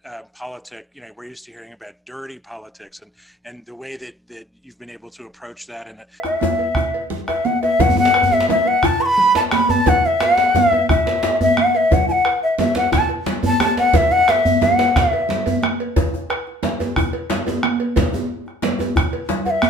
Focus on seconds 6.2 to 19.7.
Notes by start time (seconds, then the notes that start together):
6.23 E5, bombo rim, djembe slap, high conga, djembe tone
6.41 bombo rim, cowbell, djembe slap, high conga, low conga, djembe bass
6.58 bombo rim, cowbell
6.75 bombo rim, bombo low, djembe tone
6.94 cowbell
7.10 bombo rim, low conga, djembe bass
7.28 E5, bombo rim, cowbell, high conga, djembe bass
7.45 F#5, djembe slap, high conga
7.62 E5, bombo rim, cowbell, djembe slap
7.80 F#5, bombo low, cowbell, djembe slap, djembe bass, low conga
7.89 djembe bass
7.97 F#5, djembe tone
8.05 djembe slap
8.14 bombo rim, cowbell
8.23 djembe bass
8.31 E5, bombo rim, djembe slap, djembe tone
8.40 djembe slap
8.49 E5, cowbell, djembe slap, high conga, low conga
8.66 F#5, bombo rim, cowbell, djembe slap
8.83 A5, bombo rim, bombo low, djembe bass
9.00 C#6, bombo rim, cowbell, djembe slap
9.06 B5
9.18 low conga
9.35 A5, cowbell, djembe slap, djembe tone
9.51 B5, bombo rim, djembe slap, high conga
9.69 A5, cowbell, djembe bass
9.86 F#5, bombo low, cowbell, djembe slap, low conga, djembe bass
10.05 E5, djembe tone
10.20 F#5, bombo rim, cowbell, djembe slap
10.38 djembe slap
10.39 djembe slap
10.55 E5, cowbell, djembe slap, high conga, djembe bass, low conga
10.72 bombo rim, cowbell, djembe slap, djembe tone
10.89 E5, bombo rim, bombo low, djembe bass
11.06 bombo rim, cowbell, djembe slap
11.23 djembe slap
11.41 E5, cowbell, djembe tone, djembe bass
11.57 F#5, bombo rim, high conga
11.75 E5, cowbell
11.91 F#5, bombo low, cowbell, djembe slap, low conga, djembe bass
12.08 F#5 A5, djembe tone
12.25 bombo rim, cowbell
12.42 E5, bombo rim, djembe slap
12.58 E5, cowbell, djembe slap, high conga, djembe tone, low conga
12.75 F#5, bombo rim, cowbell, djembe slap, djembe tone
12.92 A5, bombo rim, bombo low, djembe slap, djembe bass
13.09 bombo rim, cowbell, djembe slap
13.26 djembe slap, low conga
13.43 A5, cowbell, djembe tone, djembe bass
13.60 A5, bombo rim, djembe tone, high conga
13.77 F#5, cowbell, djembe slap
13.93 E5, bombo low, cowbell, djembe slap, low conga, djembe bass
14.11 F#5, bombo rim, djembe slap, djembe tone
14.27 E5, bombo rim, cowbell, djembe slap
14.45 djembe slap, djembe bass
14.62 F#5, bombo rim, cowbell, djembe slap, high conga, djembe tone, low conga
14.78 cowbell, djembe slap, djembe tone
14.96 E5, bombo rim, bombo low, djembe slap, djembe bass
15.13 bombo rim, cowbell
15.29 djembe slap, low conga
15.46 bombo rim, cowbell, djembe slap, djembe tone, djembe bass
15.63 bombo rim, djembe slap, high conga
15.80 cowbell
15.96 bombo low, cowbell, djembe slap, low conga, djembe bass
16.14 djembe tone
16.30 bombo rim, cowbell
16.47 bombo rim, djembe slap
16.63 cowbell, djembe slap, high conga, low conga
16.80 bombo rim, cowbell, djembe slap, djembe tone
16.96 bombo rim, bombo low, djembe bass
17.13 bombo rim, cowbell, djembe slap
17.30 djembe slap, low conga
17.47 cowbell, djembe tone
17.63 bombo rim, high conga
17.80 cowbell
17.96 bombo low, cowbell, djembe slap, low conga, djembe bass
18.13 djembe tone
18.46 bombo rim, djembe slap
18.62 cowbell, djembe slap, high conga, low conga
18.79 bombo rim, cowbell, djembe slap, djembe tone
18.96 bombo rim, bombo low, djembe bass
19.12 bombo rim, cowbell, djembe slap
19.29 djembe slap, low conga
19.45 F#5, cowbell, djembe tone
19.50 E5
19.62 bombo rim, high conga, djembe tone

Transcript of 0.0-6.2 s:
uh, politics. You know, we're used to hearing about dirty politics, and and the way that that you've been able to approach that and